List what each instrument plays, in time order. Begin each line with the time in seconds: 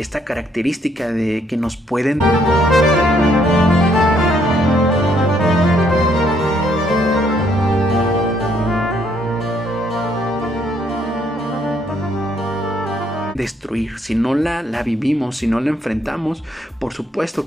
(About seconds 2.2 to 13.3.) Already playing: double bass section F1, harpsichord F2 A#3 D4, cello section F2, viola section A#3
2.21 trumpet G4, violin section G4 G5
2.33 violin section A4 A5, trumpet A4
2.45 cello section D#2, harpsichord D#2 A#3 D4, double bass section D#2, viola section G3, trumpet A#4, violin section A#4 A#5
2.70 trumpet C5, violin section C5 C6
2.82 trumpet D5, violin section D5 D6
2.94 harpsichord D2, cello section D2, double bass section D2, viola section F3, trumpet F4, violin section F4 F5
3.19 trumpet D4, violin section D4 D5
3.31 trumpet C4, violin section C4 C5
3.43 double bass section F1, cello section F2, harpsichord F2 A3 D4, viola section A3, trumpet D4, violin section D4 D5
3.68 trumpet F4, violin section F4 F5
3.81 trumpet G4, violin section G4 G5
3.93 cello section D#2, harpsichord D#2 A3 D4, double bass section D#2, trumpet A4, violin section A4 A5
4.17 trumpet F4, violin section F4 F5
4.29 violin section D#4 D#5, trumpet D#4
4.41 double bass section F1, cello section F2, harpsichord F2, viola section A3, trumpet D4, violin section D4 D5
4.66 trumpet C4, violin section C4 C5
4.90 double bass section G1, cello section G2, harpsichord G2 A3 D4, viola section F3, trumpet D4, violin section D4 D5
5.15 trumpet C4, violin section C4 C5
5.27 trumpet D4, violin section D4 D5
5.39 double bass section F1, cello section F2, harpsichord F2 A3 D4, viola section F3, trumpet D#4, violin section D#4 D#5
5.64 trumpet F4, violin section F4 F5
5.76 violin section G4 G5, trumpet G4
5.89 cello section D#2, double bass section D#2, harpsichord D#2, viola section G3, violin section C5 C6, trumpet C5
6.14 trumpet A#4, violin section A#4 A#5
6.26 violin section A4 A5, trumpet A4
6.38 double bass section D#2, cello section D#3, harpsichord D#3 C4 G4, violin section A#4 A#5, trumpet A#4
6.63 trumpet C5, violin section C5 C6
6.75 violin section D5 D6, trumpet D5
6.88 cello section D2, harpsichord D2 A3 D4 F#4, double bass section D2, viola section A3, violin section C5 C6, trumpet C5
7.14 violin section A#4 A#5, trumpet A#4
7.27 violin section A4 A5, trumpet A4
7.39 double bass section G1, harpsichord G2, cello section G2, viola section A#3, violin section G4 G5, trumpet G4
7.47 violin section A5
7.56 violin section G5
7.64 violin section A5
7.72 violin section G5
7.80 violin section A5
7.89 double bass section A#1, harpsichord A#2 A#3 D4 G4, cello section A#2, violin section G5
7.97 violin section A5
8.05 violin section G5
8.40 double bass section A1, harpsichord A2 A#3 D4 G4, cello section A2, trumpet D4
8.55 trumpet D#4
8.67 trumpet F4
8.90 double bass section A#1, harpsichord A#2, cello section A#2, viola section A#3, trumpet G4, violin section D5 A#5
9.04 trumpet A4
9.16 trumpet A#4
9.40 harpsichord A#3 D4 F4, trumpet D5
9.66 trumpet C5
9.90 harpsichord A#3 D4 F4, trumpet A#4
10.04 trumpet A4
10.15 trumpet G4
10.40 double bass section D2, cello section D3, harpsichord D3, trumpet F4
10.53 trumpet A#4
10.64 trumpet A4
10.77 trumpet G4
10.89 harpsichord A#3 D4, trumpet F4
11.02 trumpet D#4
11.13 trumpet D4
11.38 trumpet A#3, harpsichord A#3 D4
11.51 trumpet C4
11.63 trumpet D4
11.88 double bass section G1, harpsichord G2, cello section G2, viola section G3, trumpet D#4, violin section D5 A#5
12.01 trumpet F4
12.13 trumpet G4
12.37 harpsichord A#3 D4, trumpet A#4
12.62 trumpet A4
12.86 harpsichord A#3 D4, trumpet G4
12.99 trumpet F4
13.12 trumpet D#4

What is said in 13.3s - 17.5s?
destruir. Si no la, la, vivimos, si no la enfrentamos, por supuesto